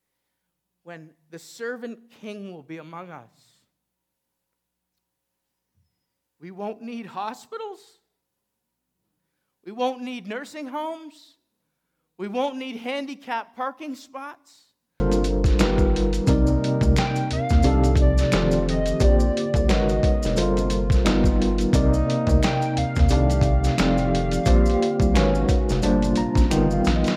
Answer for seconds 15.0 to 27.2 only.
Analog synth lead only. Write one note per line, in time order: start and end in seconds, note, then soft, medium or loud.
16.99 17.29 G5 loud
17.33 17.95 F5 loud
18.01 18.64 D5 loud
18.70 19.06 D#5 loud
19.04 19.73 D5 medium
19.72 20.72 D#5 medium
22.44 22.80 G5 loud
22.78 23.11 F5 loud
23.13 26.48 F5 loud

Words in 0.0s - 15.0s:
when the servant king will be among us. We won't need hospitals. We won't need nursing homes. We won't need handicap parking spots.